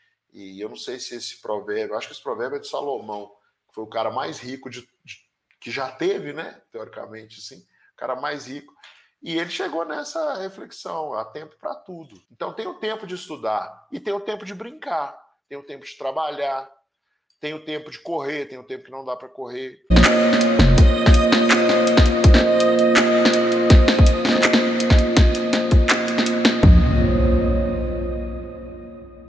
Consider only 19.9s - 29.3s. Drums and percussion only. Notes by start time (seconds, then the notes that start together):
19.96 snare
20.04 clap, closed hi-hat
20.33 snare
20.41 closed hi-hat
20.59 snare, closed hi-hat
20.78 kick, closed hi-hat
21.06 kick, snare
21.14 closed hi-hat
21.32 snare
21.51 clap, closed hi-hat
21.69 snare
21.87 closed hi-hat
21.97 kick, snare
22.06 closed hi-hat
22.24 kick, closed hi-hat
22.34 snare
22.36 snare
22.38 snare
22.40 snare
22.60 closed hi-hat
22.79 closed hi-hat
22.97 clap, snare, closed hi-hat
23.25 snare
23.33 closed hi-hat
23.52 closed hi-hat
23.70 kick, snare, closed hi-hat
23.88 snare
23.98 kick
24.07 closed hi-hat
24.25 snare
24.28 snare
24.31 snare
24.35 snare
24.37 snare
24.41 clap, snare, closed hi-hat
24.53 snare
24.80 closed hi-hat
24.90 kick, snare
24.98 closed hi-hat
25.17 kick, snare, closed hi-hat
25.35 closed hi-hat
25.53 snare, closed hi-hat
25.71 kick, closed hi-hat
25.90 clap, closed hi-hat
26.08 closed hi-hat
26.18 snare
26.26 closed hi-hat
26.45 snare, closed hi-hat
26.63 kick, floor tom